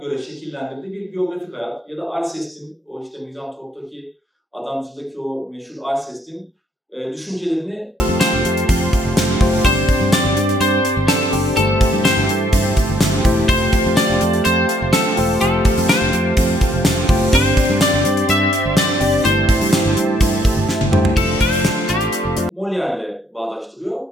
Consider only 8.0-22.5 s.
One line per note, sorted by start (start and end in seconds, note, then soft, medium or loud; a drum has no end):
8.00 9.65 F3 medium
8.00 8.44 A3 medium
8.00 9.40 A3 medium
8.00 8.68 C4 medium
8.00 9.41 F4 medium
8.00 8.20 G4 medium
8.00 9.41 G4 medium
8.00 17.29 G4 medium
8.00 8.20 A4 loud
8.00 9.42 C5 medium
8.00 9.62 F5 medium
8.00 8.17 A5 medium
8.00 9.61 A5 medium
8.00 11.53 C6 medium
8.09 8.18 F2 loud
8.20 9.40 G4 medium
8.20 9.37 C5 medium
8.20 9.36 C6 medium
8.20 snare loud
8.20 closed hi-hat medium
8.20 tambourine medium
8.33 8.42 F1 medium
8.45 8.63 F2 medium
8.45 8.92 A3 medium
8.45 closed hi-hat medium
8.57 closed hi-hat soft
8.68 8.87 F2 loud
8.68 9.17 C4 medium
8.68 kick medium
8.68 closed hi-hat medium
8.93 9.64 A3 medium
8.93 kick medium
8.93 closed hi-hat medium
9.05 9.14 F1 medium
9.17 9.35 F1 medium
9.17 9.64 C4 medium
9.17 snare loud
9.17 closed hi-hat medium
9.17 tambourine medium
9.40 9.59 F#1 medium
9.40 9.62 A3 medium
9.40 9.63 F4 medium
9.40 10.12 G4 medium
9.40 9.63 G4 medium
9.40 9.63 C5 loud
9.40 kick loud
9.40 open hi-hat medium
9.64 9.83 G1 loud
9.64 10.33 G2 medium
9.64 10.36 C4 medium
9.64 10.51 C4 medium
9.64 10.51 D4 medium
9.64 10.52 G4 medium
9.64 17.29 C5 medium
9.64 10.15 C5 loud
9.64 11.55 D5 medium
9.64 10.52 D5 medium
9.64 10.10 C6 medium
9.64 kick loud
9.64 closed hi-hat medium
9.89 10.60 D4 medium
9.89 kick medium
9.89 closed hi-hat medium
10.01 10.10 G2 loud
10.12 11.32 G4 medium
10.12 10.63 D5 loud
10.12 10.57 D6 medium
10.12 snare loud
10.12 closed hi-hat medium
10.12 tambourine medium
10.25 10.34 G1 medium
10.37 10.55 G2 loud
10.37 10.85 C4 medium
10.37 closed hi-hat medium
10.49 closed hi-hat soft
10.60 10.79 G2 loud
10.60 11.08 D4 medium
10.60 11.08 C5 loud
10.60 11.06 C6 medium
10.60 closed hi-hat medium
10.85 11.81 C4 medium
10.85 closed hi-hat medium
10.97 11.06 G1 medium
11.08 11.62 D4 medium
11.08 11.56 A4 medium
11.08 11.53 A5 medium
11.08 snare loud
11.08 closed hi-hat medium
11.08 tambourine medium
11.32 11.51 F#1 medium
11.32 11.54 C4 medium
11.32 11.54 D4 medium
11.32 12.05 G4 medium
11.32 11.54 G4 medium
11.32 11.55 D5 medium
11.32 open hi-hat medium
11.57 11.75 G1 loud
11.57 12.25 G2 medium
11.57 13.48 E3 medium
11.57 12.43 A3 medium
11.57 12.43 E4 medium
11.57 12.44 G4 medium
11.57 12.04 A4 medium
11.57 12.44 C5 medium
11.57 13.47 E5 medium
11.57 12.02 A5 medium
11.57 13.48 A5 medium
11.57 closed hi-hat medium
11.81 12.53 C4 medium
11.81 kick medium
11.81 closed hi-hat medium
11.93 12.02 G2 loud
12.05 13.24 G4 medium
12.05 13.21 C5 medium
12.05 13.21 C6 medium
12.05 snare loud
12.05 closed hi-hat medium
12.05 tambourine medium
12.17 12.26 G1 medium
12.29 12.47 G2 loud
12.29 12.76 A3 medium
12.29 closed hi-hat medium
12.53 12.71 G2 loud
12.53 13.00 C4 medium
12.53 kick medium
12.53 closed hi-hat medium
12.77 13.99 A3 medium
12.77 kick medium
12.77 closed hi-hat medium
12.89 12.98 G1 medium
13.00 13.20 G1 medium
13.00 13.72 C4 medium
13.00 snare loud
13.00 closed hi-hat medium
13.00 tambourine medium
13.24 13.43 E1 medium
13.24 13.47 A3 medium
13.24 13.47 E4 medium
13.24 13.96 G4 medium
13.24 13.47 G4 medium
13.24 13.47 C5 medium
13.24 kick medium
13.24 closed hi-hat medium
13.49 13.67 F1 loud
13.49 15.39 F3 medium
13.49 14.35 A3 medium
13.49 14.35 F4 medium
13.49 14.36 G4 medium
13.49 13.99 C5 loud
13.49 14.36 C5 medium
13.49 17.30 F5 medium
13.49 17.29 A5 medium
13.49 13.94 C6 medium
13.49 kick loud
13.49 closed hi-hat medium
13.72 14.44 C4 medium
13.72 kick medium
13.72 closed hi-hat medium
13.86 13.95 F2 loud
13.96 15.17 G4 medium
13.96 14.47 D5 loud
13.96 14.42 D6 medium
13.96 snare loud
13.96 closed hi-hat medium
13.96 tambourine medium
14.10 14.18 F1 medium
14.21 14.40 F2 loud
14.21 14.68 A3 medium
14.21 closed hi-hat medium
14.33 closed hi-hat soft
14.45 14.64 F2 loud
14.45 14.92 C4 medium
14.45 14.90 C5 loud
14.45 14.90 C6 medium
14.45 closed hi-hat medium
14.69 16.12 A3 medium
14.69 closed hi-hat medium
14.82 14.91 F1 medium
14.93 15.64 C4 medium
14.93 15.40 A4 medium
14.93 15.38 A5 medium
14.93 snare loud
14.93 closed hi-hat medium
14.93 tambourine medium
15.17 15.36 E1 medium
15.17 15.39 A3 medium
15.17 15.39 F4 medium
15.17 15.89 G4 medium
15.17 15.39 G4 medium
15.17 15.39 C5 medium
15.17 open hi-hat medium
15.40 15.60 F1 loud
15.40 17.33 F3 medium
15.40 16.27 A3 medium
15.40 16.27 F4 medium
15.40 16.28 G4 medium
15.40 15.89 A4 medium
15.40 16.28 C5 medium
15.40 15.85 A5 medium
15.40 closed hi-hat medium
15.65 16.36 C4 medium
15.65 kick medium
15.65 closed hi-hat medium
15.78 15.87 F2 loud
15.78 closed hi-hat medium
15.89 17.08 G4 medium
15.89 17.05 C5 medium
15.89 17.05 C6 medium
15.89 snare loud
15.89 closed hi-hat medium
15.89 tambourine medium
16.02 16.10 F1 medium
16.13 16.31 F2 medium
16.13 16.60 A3 medium
16.13 closed hi-hat medium
16.36 16.55 F2 loud
16.36 16.84 C4 medium
16.36 kick medium
16.36 closed hi-hat medium
16.61 17.32 A3 medium
16.61 kick medium
16.61 closed hi-hat medium
16.74 16.83 F1 medium
16.85 17.04 F1 loud
16.85 17.33 C4 medium
16.85 snare loud
16.85 closed hi-hat medium
16.85 tambourine medium
17.09 17.27 F#1 loud
17.09 17.30 A3 medium
17.09 17.31 F4 medium
17.09 17.80 G4 medium
17.09 17.31 G4 medium
17.09 17.31 C5 loud
17.09 kick loud
17.09 open hi-hat medium
17.33 17.51 G1 loud
17.33 18.01 G2 medium
17.33 18.04 C4 medium
17.33 18.19 C4 medium
17.33 18.19 D4 medium
17.33 21.13 G4 medium
17.33 18.20 G4 medium
17.33 21.13 C5 medium
17.33 17.83 C5 medium
17.33 19.23 D5 medium
17.33 18.20 D5 medium
17.33 19.23 C6 medium
17.33 17.79 C6 medium
17.33 kick loud
17.33 closed hi-hat medium
17.57 18.28 D4 medium
17.57 kick medium
17.57 closed hi-hat medium
17.70 17.78 G2 loud
17.81 19.00 G4 medium
17.81 18.29 D5 loud
17.81 18.26 D6 medium
17.81 snare loud
17.81 closed hi-hat medium
17.81 tambourine medium
17.94 18.02 G1 medium
18.05 18.23 G2 medium
18.05 18.52 C4 medium
18.05 closed hi-hat medium
18.17 closed hi-hat soft
18.29 18.47 G2 loud
18.29 18.76 D4 medium
18.29 18.74 E5 loud
18.29 18.75 E6 medium
18.29 closed hi-hat medium
18.52 18.77 C4 medium
18.52 closed hi-hat medium
18.65 18.74 G1 medium
18.77 18.88 C4 medium
18.77 19.22 D5 loud
18.77 19.22 D6 medium
18.77 snare loud
18.77 closed hi-hat medium
18.77 tambourine medium
18.88 19.30 D4 medium
19.00 19.19 F#1 loud
19.00 19.22 C4 medium
19.00 19.22 D4 medium
19.00 19.30 G4 medium
19.00 19.23 G4 medium
19.00 19.23 D5 medium
19.00 open hi-hat medium
19.24 19.43 G1 loud
19.24 19.93 G2 medium
19.24 21.16 E3 medium
19.24 20.11 A3 medium
19.24 20.11 E4 medium
19.24 20.11 G4 medium
19.24 20.11 C5 medium
19.24 20.89 C5 medium
19.24 21.15 E5 medium
19.24 21.15 A5 medium
19.24 20.89 C6 medium
19.24 closed hi-hat medium
19.48 20.20 E4 medium
19.48 kick medium
19.48 closed hi-hat medium
19.61 19.70 G2 medium
19.61 closed hi-hat medium
19.73 20.91 G4 medium
19.73 snare loud
19.73 closed hi-hat medium
19.73 tambourine medium
19.85 19.94 G1 medium
19.97 20.15 G2 loud
19.97 20.44 A3 medium
19.97 closed hi-hat medium
20.21 20.39 G2 medium
20.21 20.68 E4 medium
20.21 kick medium
20.21 closed hi-hat medium
20.44 21.88 A3 medium
20.44 muted fingered electric bass stroke soft
20.44 kick medium
20.44 closed hi-hat medium
20.57 20.66 G1 medium
20.69 21.22 E4 medium
20.69 muted fingered electric bass stroke soft
20.69 snare medium
20.81 20.90 G1 medium
20.81 high tom medium
20.92 21.11 G2 loud
20.92 21.14 A3 medium
20.92 21.14 E4 medium
20.92 21.17 G4 medium
20.92 21.14 G4 medium
20.92 21.14 C5 loud
20.92 mid tom medium
21.05 floor tom medium
21.16 21.35 F1 loud
21.16 22.49 F3 medium
21.16 21.22 G3 medium
21.16 22.03 D4 medium
21.16 22.03 F4 medium
21.16 21.64 A4 medium
21.16 21.40 A4 medium
21.16 22.49 A4 medium
21.16 22.03 C5 medium
21.16 22.49 D5 medium
21.16 22.49 F5 medium
21.16 22.49 C6 medium
21.16 kick loud
21.16 crash medium
21.22 22.06 A3 medium
21.40 21.68 F1 medium
21.40 22.37 D4 medium
21.40 21.91 C5 medium
21.40 kick medium
21.40 closed hi-hat medium
21.53 closed hi-hat medium
21.65 22.13 A4 medium
21.65 snare loud
21.65 closed hi-hat medium
21.89 22.07 A1 medium
21.89 22.49 C4 medium
21.89 22.44 G4 medium
21.89 closed hi-hat medium
22.01 closed hi-hat soft
22.12 22.49 A4 medium
22.12 closed hi-hat medium
22.25 22.34 F1 medium
22.36 22.49 F2 medium
22.36 22.49 A3 medium
22.36 22.49 D4 medium
22.36 22.49 F4 medium
22.36 22.49 C5 medium
22.36 closed hi-hat medium
22.44 22.49 F4 medium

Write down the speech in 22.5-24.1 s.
Molière ile bağdaştırıyor